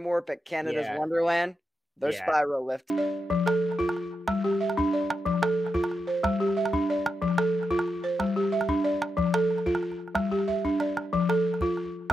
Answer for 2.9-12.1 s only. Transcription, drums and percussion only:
3.30 calabash thump
3.47 calabash click
3.72 calabash click
3.80 calabash thump
3.89 calabash click
3.96 calabash click
4.28 calabash thump, calabash click
4.70 calabash click
4.79 calabash thump
5.10 calabash click
5.26 calabash thump
5.43 calabash click
5.67 calabash click
5.75 calabash thump
5.84 calabash click
5.91 calabash click
6.24 calabash thump, calabash click
6.65 calabash click
6.73 calabash thump
7.06 calabash click
7.22 calabash thump
7.38 calabash click
7.63 calabash click
7.71 calabash thump
7.79 calabash click
7.88 calabash click
8.20 calabash thump, calabash click
8.61 calabash click
8.69 calabash thump
9.02 calabash click
9.18 calabash thump, calabash click
9.34 calabash click
9.51 calabash click
9.58 calabash click
9.67 calabash thump
9.75 calabash click
9.83 calabash click
9.92 calabash click
10.08 calabash click
10.15 calabash thump, calabash click
10.32 calabash thump
10.49 calabash thump
10.65 calabash thump
10.80 calabash click
10.97 calabash click
11.14 calabash thump
11.30 calabash click
11.54 calabash click
11.61 calabash thump
11.77 calabash click

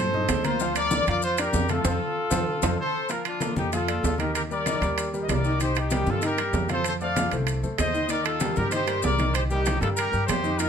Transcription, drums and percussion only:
0.14 high conga, low conga
0.29 high conga, high timbale, low timbale, maracas
0.44 high conga, high timbale, maracas
0.60 high conga, maracas
0.75 high conga, high timbale, maracas
0.91 high conga, maracas
1.07 high timbale, maracas
1.22 high conga, maracas
1.38 high conga, high timbale, maracas
1.53 high conga, low timbale, maracas
1.69 high conga, high timbale, maracas
1.84 high conga, high timbale, maracas
2.31 high conga, high timbale, maracas
2.62 high conga, high timbale, maracas
3.09 high conga, high timbale, maracas
3.25 high conga, high timbale, maracas
3.40 high conga, high timbale, low timbale, maracas
3.56 high conga, maracas
3.72 high conga, high timbale, maracas
3.88 high conga, high timbale, maracas
4.03 high conga, low timbale, maracas
4.18 high conga, high timbale, maracas
4.34 high conga, high timbale, maracas
4.51 high conga, maracas
4.66 high conga, high timbale, low timbale, maracas
4.82 high conga, high timbale, maracas
4.98 high conga, high timbale, maracas
5.13 high conga, maracas
5.29 high conga, high timbale, low timbale, maracas
5.44 high conga, maracas
5.60 high conga, high timbale, maracas
5.75 high conga, high timbale, maracas
5.90 high conga, high timbale, low timbale, maracas
6.06 high conga, maracas
6.22 high conga, high timbale, maracas
6.38 high conga, high timbale, maracas
6.53 high conga, low timbale, maracas
6.69 high conga, high timbale, maracas
6.84 high conga, high timbale, maracas
7.01 high conga, maracas
7.16 high conga, high timbale, low timbale, maracas
7.31 high conga, high timbale, maracas
7.47 high conga, high timbale, maracas
7.64 high conga, maracas
7.78 high conga, high timbale, low timbale, maracas
7.94 high conga, maracas
8.09 high conga, high timbale, maracas
8.24 high conga, high timbale, maracas
8.40 high conga, high timbale, low timbale, maracas
8.56 high conga, maracas
8.71 high conga, high timbale, maracas
8.87 high conga, high timbale, maracas
9.02 high conga, low timbale, maracas
9.18 high conga, high timbale, maracas
9.34 high conga, high timbale, maracas
9.50 high conga, maracas
9.66 high conga, high timbale, low timbale, maracas
9.82 high conga, high timbale, maracas
9.97 high conga, high timbale, maracas
10.13 high conga, maracas
10.28 high conga, high timbale, low timbale, maracas
10.44 high conga, maracas
10.59 high conga, high timbale, maracas

